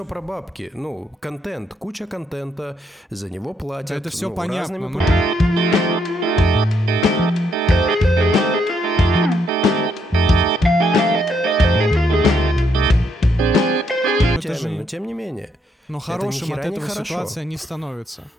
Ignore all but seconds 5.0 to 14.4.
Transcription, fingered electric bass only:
5.07 F2
5.24 muted fingered electric bass stroke
5.40 F3
6.38 F2
6.55 A2
7.03 muted fingered electric bass stroke
7.19 F3
7.69 F2
7.85 muted fingered electric bass stroke
8.01 F2
8.99 F2
9.15 F3
10.12 F2
10.29 F2
10.46 muted fingered electric bass stroke
10.62 F3
11.60 F2
11.75 A2
11.91 D#2
12.25 D2
12.56 C2
12.90 A#1
13.22 A#1
14.21 A#1

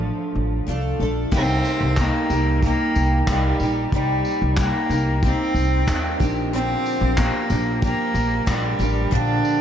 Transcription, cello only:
Already playing: F3
1.36 C4
2.00 A#3
2.63 A#3
3.30 G3
3.94 G3
4.61 A#3
5.25 C4
6.53 C4
7.19 A#3
7.83 A#3
8.49 G3
9.13 D4

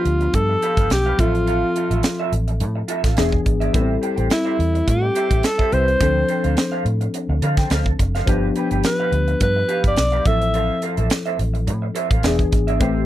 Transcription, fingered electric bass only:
0.05 D2
0.34 G2
0.77 G1
0.90 B1
1.19 A1
1.90 A1
2.32 A1
2.60 A2
3.04 A1
3.18 E1
3.46 G#1
3.74 A1
4.18 A1
4.59 E2
4.88 A2
5.31 A1
5.73 C2
6.00 D2
6.45 D2
6.85 A2
7.29 D2
7.42 D3
7.70 D2
7.99 F#1
8.27 G1
8.71 G1
9.12 D2
9.41 G2
9.84 G1
9.97 B1
10.26 A1
10.98 A1
11.39 A1
11.67 A2
12.11 A1
12.24 E1
12.53 G#1
12.81 A1

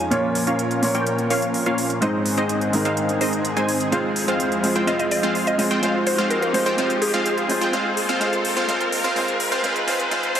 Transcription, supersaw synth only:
0.11 A#3 C#4 F4 C#5 F5
0.47 A#3 C#4 F4 C#5 F5
0.95 A#3 C#4 F4 C#5 G5
1.30 A#3 C#4 F4 C#5 F5
1.66 A#3 C#4 F4 C#5 F5
2.02 G#3 C4 D#4 C5 D#5
2.38 G#3 C4 D#4 C5 D#5
2.85 G#3 C4 D#4 C5 F5
3.21 G#3 C4 D#4 C5 D#5
3.57 G#3 C4 D#4 C5 G#5
3.92 G#3 C4 F4 C5 F5
4.28 G#3 C4 F4 C5 F5
4.76 G#3 C4 F4 C5 G5
4.87 G#3 C4 F4 C5 F5
5.23 G#3 C4 F4 C5 F5
5.71 G#3 C4 F4 C5 G5
5.83 G#3 C4 F4 C5 F5
6.18 G#3 C4 F4 C5 F5
6.66 G#3 C4 F4 C5 G5
6.78 G#3 C4 F4 C5 F5
7.14 G#3 C4 F4 C5 F5
7.61 G#3 C4 F4 C5 G5
7.73 G#3 C4 F4 C5 F5
8.09 G#3 C4 F4 C5 F5
8.21 G#3 C4 F4 C5 F5
8.57 G#3 C4 F4 C5 F5
8.69 G#3 C4 F4 C5 F5
9.04 G#3 C4 F4 C5 F5
9.16 G#3 C4 F4 C5 F5
9.52 G#3 C4 F4 C5 F5
9.64 G#3 C4 F4 C5 F5
9.88 G#3 C4 F4 C5 F5
10.11 G#3 C4 F4 C5 F5
10.35 G#3 C4 F4 C5 F5

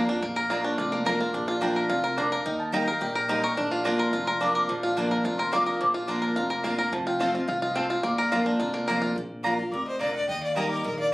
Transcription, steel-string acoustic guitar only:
Already playing: F2
0.09 D4 F4
0.23 A#2
0.50 F3 A#3 D4 F4
0.79 F2
1.06 F3 A#3 D4 F4
1.20 D4 F4
1.35 A#2
1.61 F3 A#3 D4 F4
1.90 C3
2.18 D3
2.46 D#3
2.72 G3 A#3 D#4 G4
2.87 D#4 G4
3.01 A#2
3.29 G3 A#3 D#4 G4
3.44 D#4 G4
3.58 A#2
3.85 F3 A#3 D4 F4
4.14 F2
4.40 F3 A#3 D4 F4
4.69 A#2
4.97 F3 A#3 D4 F4
5.25 F2
5.52 F3 A#3 D4 F4
5.81 A#2
6.08 F3 A#3 D4 F4
6.37 F2
6.64 F3 A#3 D4 F4
6.79 D4 F4
6.93 F2
7.20 F3 A3 C4 F4
7.34 C4 F4
7.48 G2
7.75 A2
8.04 A#2
8.32 F3 A#3 D4 F4
8.60 F2
8.89 F3 A#3 D4 F4
9.18 A#2
9.45 F3 A#3 D4 F4
9.59 D4 F4
9.74 C3
10.01 D3
10.29 D#3
10.56 G3 A#3 D#4 G4
10.84 D#3

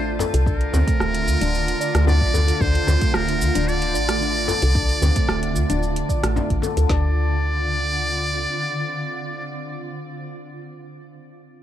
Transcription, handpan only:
Already playing: D4
0.20 A4
0.34 A4
0.47 D4
0.73 C4
0.88 A3
1.00 A3
1.41 D4
1.81 D5
1.95 A3
2.07 D4
2.34 A4
2.48 A4
2.61 D4
2.87 C4
3.02 A3
3.15 A3
3.55 D4
3.94 D5
4.09 A3
4.21 D4
4.48 A4
4.62 A4
4.75 D4
5.02 C4
5.16 A3
5.29 A3
5.70 D4
6.09 D5
6.24 A3
6.36 D4
6.63 A4
6.77 A4
6.90 D4

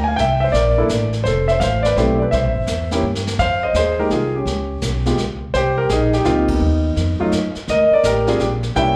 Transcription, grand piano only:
Already playing: D3 A#3 F4 G4
0.04 G#5
0.08 F5
0.16 E5 G5
0.40 C5 E5
0.52 A#4 D5
0.78 A#3 D4 E4 A4
1.24 A4 C5
1.48 C5 E5
1.60 C5 F5
1.83 B4 D5
1.97 A3 C4 E4 G4 A4 C5
2.19 B4 D5
2.31 C5 E5
2.91 A#3 C#4 E4 G4
3.39 C5 F5
3.63 C5 D#5
3.76 G#4 C5
3.99 G#3 A#3 D#4 G4 A#4
4.12 F4 G#4
4.35 C#4 G4
5.06 G#3 B3 F4 G4
5.54 G4 C5
5.78 G4 A#4
5.90 D#4 G#4
6.14 D#4 G4
6.25 A#3 C4 D#4 F4 G4
6.49 B3 D#4
7.20 F#3 A3 D#4 F4
7.70 A#4 D#5
7.93 A#4 D5
8.05 G4 A#4
8.27 G3 C4 D4 F4 G#4
8.40 D4 G4
8.76 G3 A#3 C#4 E4 E5 G5

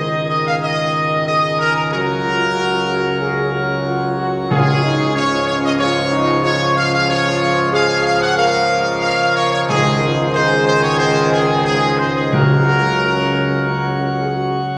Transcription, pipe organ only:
Already playing: D#3 G#3 D#4 G#4
1.92 C#3 F#3 A#4 C#5
4.50 C#3 G#3 F4 C#5
9.69 D#3 G#3 D#4 C5
12.32 C#3 F#3 F#4 C#5

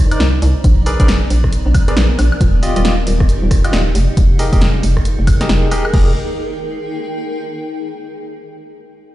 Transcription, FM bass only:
0.20 C2
0.42 C2
0.64 A#1
1.00 A#1
1.30 A#1
1.66 A#1
1.97 A#1
2.19 A#1
2.41 D#1
2.76 D#1
3.07 D#1
3.42 D#1
3.73 D#1
3.95 F1
4.17 F1
4.53 F1
4.83 F1
5.19 F1
5.50 F1
5.71 D#1
5.94 F1

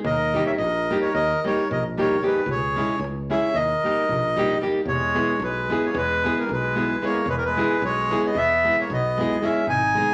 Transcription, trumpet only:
0.05 A#4
0.46 C#5
0.61 A#4
1.01 A#4
1.11 A#4
1.42 A#4
1.69 A#4
1.99 A#4
2.23 G#4
2.50 G#4
3.31 C#5
3.58 A#4
4.88 G#3
5.43 G#3
5.86 A#3
5.96 G#3
6.39 G3
6.51 G#3
7.05 A#3
7.28 G#3
7.38 G3
7.47 G#3
7.85 G#3
8.25 B3
8.37 B3
8.79 A#3
8.91 B3
9.44 C#4
9.67 D#4

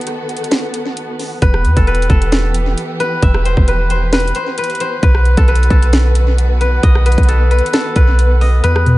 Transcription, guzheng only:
1.42 B4
1.77 A4
1.87 B4
2.10 A4
3.00 B4
3.23 E5
3.45 C5
3.68 B4
3.90 C5
4.13 B4
4.36 C5
4.58 B4
4.80 C5
5.03 B4
5.38 A4
5.48 B4
5.71 A4
6.61 B4
6.83 D#5
7.06 B4
7.28 A4
7.51 B4
7.73 A4
7.96 B4
8.41 D#5
8.64 B4

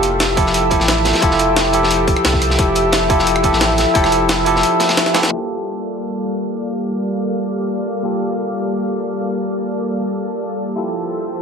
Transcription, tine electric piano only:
Already playing: E4 F4 G4 A4
0.36 F3 E4 G4 A4
0.70 F3 E4 G4 A4
1.21 E4 F4 G4 A4
1.72 F3 E4 G4 A4
2.58 F3 E4 G4 A4
3.09 E4 F4 G4 A4
3.43 F3 E4 G4 A4
3.94 F3 E4 G4 A4
4.45 F3 E4 G4 A4
5.14 E4 F4 G4 A4
5.30 A#3 F4 G4 A4
8.03 A#3 F4 G4 A4
10.76 E4 F4 G4 A4

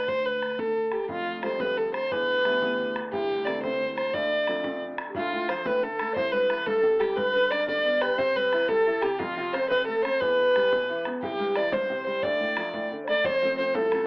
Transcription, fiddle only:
0.08 C5
0.26 B4
0.59 A4
0.93 G4
1.10 F4
1.45 C5
1.61 B4
1.78 A4
1.94 C5
2.11 B4
3.12 G4
3.45 D5
3.63 C5
3.97 C5
4.14 D5
5.16 F4
5.49 C5
5.67 B4
5.83 A4
6.16 C5
6.32 B4
6.66 A4
7.00 G4
7.16 B4
7.50 D5
7.68 D5
8.01 B4
8.18 C5
8.36 B4
8.68 A4
9.02 G4
9.19 F4
9.53 C5
9.69 B4
9.86 A4
10.02 C5
10.20 B4
11.21 G4
11.57 D5
11.73 C5
12.06 C5
12.23 D5
13.09 D5
13.25 C5
13.58 C5
13.75 A4

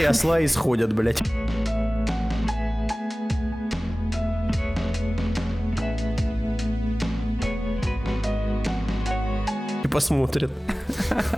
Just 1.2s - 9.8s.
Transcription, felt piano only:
1.66 E5
2.08 F#5
2.48 G#5
2.90 G#5
4.14 E5
8.24 D#5
8.66 F#5
9.06 F#5
9.47 G#5

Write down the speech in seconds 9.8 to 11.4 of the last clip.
и посмотрят.